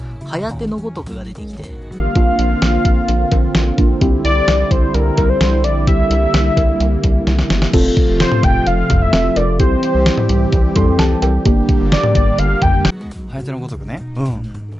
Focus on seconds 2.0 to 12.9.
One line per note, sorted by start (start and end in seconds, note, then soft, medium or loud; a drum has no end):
2.00 2.14 D3 medium
2.00 2.14 G3 medium
2.00 2.14 A#3 medium
2.00 3.98 A#3 medium
2.00 2.14 D4 soft
2.00 3.98 F4 medium
2.00 2.15 G4 medium
2.00 3.78 F5 loud
2.15 2.32 A#1 loud
2.15 7.69 D3 medium
2.15 3.75 A#3 medium
2.15 5.84 C4 medium
2.15 3.75 D4 medium
2.15 3.75 F4 medium
2.15 kick loud
2.15 closed hi-hat medium
2.39 2.55 A#1 loud
2.39 closed hi-hat medium
2.62 2.78 A#1 loud
2.62 snare loud
2.62 closed hi-hat medium
2.85 3.01 A#1 loud
2.85 kick loud
2.85 closed hi-hat medium
3.08 3.25 A#1 loud
3.08 closed hi-hat medium
3.31 3.48 A#1 loud
3.31 kick medium
3.31 closed hi-hat medium
3.31 cowbell medium
3.55 3.71 A#1 loud
3.55 snare loud
3.55 closed hi-hat medium
3.78 3.94 A#1 medium
3.78 4.01 A#3 medium
3.78 4.01 D4 medium
3.78 4.01 F4 medium
3.78 kick medium
3.78 closed hi-hat medium
4.01 4.18 C2 loud
4.01 7.70 G3 medium
4.01 5.84 C4 medium
4.01 7.70 E4 medium
4.01 5.84 E4 medium
4.01 5.84 G4 medium
4.01 kick loud
4.01 closed hi-hat medium
4.24 4.41 C2 loud
4.24 4.73 D5 loud
4.24 closed hi-hat medium
4.48 4.64 C2 loud
4.48 snare loud
4.48 closed hi-hat medium
4.71 4.87 C2 loud
4.71 4.96 C5 medium
4.71 kick loud
4.71 closed hi-hat medium
4.94 5.11 C2 loud
4.94 5.31 A#4 medium
4.94 closed hi-hat medium
5.17 5.34 C2 loud
5.17 kick medium
5.17 closed hi-hat medium
5.17 cowbell medium
5.29 5.66 C5 loud
5.41 5.66 C2 loud
5.41 snare loud
5.41 closed hi-hat medium
5.64 5.89 A#1 medium
5.64 5.87 D5 loud
5.64 closed hi-hat medium
5.87 6.04 C2 loud
5.87 7.72 A#3 medium
5.87 7.70 C4 medium
5.87 7.70 E4 medium
5.87 7.70 G4 medium
5.87 7.23 E5 loud
5.87 kick loud
5.87 closed hi-hat medium
6.10 6.27 C2 loud
6.10 closed hi-hat medium
6.34 6.50 C2 loud
6.34 snare loud
6.34 closed hi-hat medium
6.57 6.73 C2 loud
6.57 kick medium
6.57 closed hi-hat medium
6.57 cowbell medium
6.80 6.97 C2 loud
6.80 closed hi-hat medium
7.04 7.20 C2 loud
7.04 kick medium
7.04 closed hi-hat medium
7.27 7.43 C2 loud
7.27 snare medium
7.27 closed hi-hat medium
7.39 snare medium
7.50 7.66 G1 loud
7.50 snare loud
7.50 closed hi-hat medium
7.62 snare loud
7.73 7.90 F1 loud
7.73 9.58 C3 medium
7.73 9.58 F3 medium
7.73 9.58 A3 medium
7.73 9.10 C4 medium
7.73 9.58 F4 medium
7.73 9.10 F4 medium
7.73 9.10 A4 medium
7.73 kick loud
7.73 closed hi-hat medium
7.73 crash loud
7.97 kick medium
7.97 closed hi-hat medium
8.08 8.25 F1 loud
8.20 8.45 C5 loud
8.20 snare loud
8.20 closed hi-hat medium
8.32 mid tom loud
8.43 8.59 F1 loud
8.43 8.68 G5 loud
8.43 kick loud
8.43 closed hi-hat medium
8.67 8.83 F1 loud
8.67 9.03 F5 loud
8.67 closed hi-hat medium
8.90 9.06 F1 loud
8.90 kick medium
8.90 closed hi-hat medium
8.90 mid tom loud
9.02 9.38 E5 loud
9.13 9.29 F1 loud
9.13 9.59 C4 medium
9.13 9.60 F4 soft
9.13 9.60 A4 medium
9.13 snare loud
9.13 closed hi-hat medium
9.36 9.61 F1 loud
9.36 9.59 D5 medium
9.36 closed hi-hat medium
9.36 cowbell medium
9.60 9.76 C2 loud
9.60 11.44 E3 medium
9.60 11.44 G3 medium
9.60 11.44 C4 medium
9.60 10.74 C4 medium
9.60 10.74 E4 medium
9.60 11.44 G4 medium
9.60 10.74 G4 medium
9.60 10.49 C5 medium
9.60 kick loud
9.60 closed hi-hat medium
9.83 closed hi-hat medium
9.95 10.11 C2 medium
10.06 snare loud
10.06 closed hi-hat medium
10.18 mid tom loud
10.29 10.46 C2 loud
10.29 closed hi-hat medium
10.52 10.69 C2 loud
10.52 kick loud
10.52 closed hi-hat medium
10.76 10.92 C2 loud
10.76 11.46 C4 medium
10.76 11.46 E4 medium
10.76 11.46 A4 medium
10.76 10.98 C6 medium
10.76 kick medium
10.76 closed hi-hat medium
10.76 mid tom loud
10.99 11.15 C2 medium
10.99 11.21 A5 medium
10.99 snare loud
10.99 closed hi-hat medium
11.22 11.39 C2 loud
11.22 11.44 G5 medium
11.22 closed hi-hat medium
11.22 cowbell medium
11.45 11.62 G1 loud
11.45 12.91 D3 medium
11.45 12.91 G3 medium
11.45 12.91 A#3 medium
11.45 12.91 D4 medium
11.45 12.91 G4 medium
11.45 kick loud
11.45 closed hi-hat medium
11.69 kick medium
11.69 closed hi-hat medium
11.81 11.97 G1 medium
11.92 12.14 D5 medium
11.92 snare loud
11.92 closed hi-hat medium
12.04 mid tom loud
12.15 12.32 G1 loud
12.15 12.40 D5 loud
12.15 kick loud
12.15 closed hi-hat medium
12.38 12.55 G1 loud
12.38 12.64 F5 loud
12.38 closed hi-hat medium
12.62 12.78 G1 loud
12.62 12.85 G5 loud
12.62 kick medium
12.62 closed hi-hat medium
12.62 mid tom loud
12.85 12.91 G1 loud
12.85 12.91 G5 loud
12.85 snare loud
12.85 closed hi-hat medium